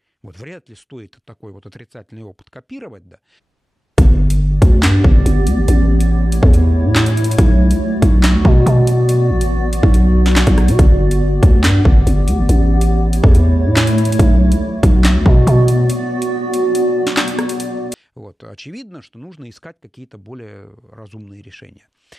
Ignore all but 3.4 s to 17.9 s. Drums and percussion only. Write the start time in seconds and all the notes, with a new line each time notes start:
3.98 kick, closed hi-hat
4.30 closed hi-hat
4.62 kick, closed hi-hat
4.83 snare, clap, closed hi-hat
5.04 kick
5.26 closed hi-hat
5.47 closed hi-hat
5.68 closed hi-hat
6.00 closed hi-hat
6.32 closed hi-hat
6.43 kick
6.53 closed hi-hat
6.96 snare, clap
7.06 closed hi-hat
7.17 closed hi-hat
7.24 closed hi-hat
7.31 closed hi-hat
7.38 kick, closed hi-hat
7.71 closed hi-hat
8.02 kick, closed hi-hat
8.23 snare, clap, closed hi-hat
8.45 kick
8.67 closed hi-hat
8.87 closed hi-hat
9.09 closed hi-hat
9.41 closed hi-hat
9.73 closed hi-hat
9.83 kick
9.94 closed hi-hat
10.26 snare
10.36 snare, clap
10.47 kick, closed hi-hat
10.58 cross-stick, closed hi-hat
10.68 closed hi-hat
10.79 kick, closed hi-hat
11.11 closed hi-hat
11.43 kick, closed hi-hat
11.64 snare, clap, closed hi-hat
11.85 kick
12.07 closed hi-hat
12.28 closed hi-hat
12.49 closed hi-hat
12.81 closed hi-hat
13.13 closed hi-hat
13.24 kick
13.34 closed hi-hat
13.77 snare, clap
13.87 closed hi-hat
13.98 closed hi-hat
14.05 closed hi-hat
14.12 closed hi-hat
14.19 kick, closed hi-hat
14.52 closed hi-hat
14.83 kick, closed hi-hat
15.04 snare, clap, closed hi-hat
15.26 kick
15.47 closed hi-hat
15.68 closed hi-hat
15.90 closed hi-hat
16.22 closed hi-hat
16.54 closed hi-hat
16.75 closed hi-hat
17.07 snare
17.17 snare, clap
17.28 closed hi-hat
17.39 cross-stick, closed hi-hat
17.49 closed hi-hat
17.60 closed hi-hat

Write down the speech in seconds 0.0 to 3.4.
Вот вряд ли стоит такой вот отрицательный опыт копировать, да.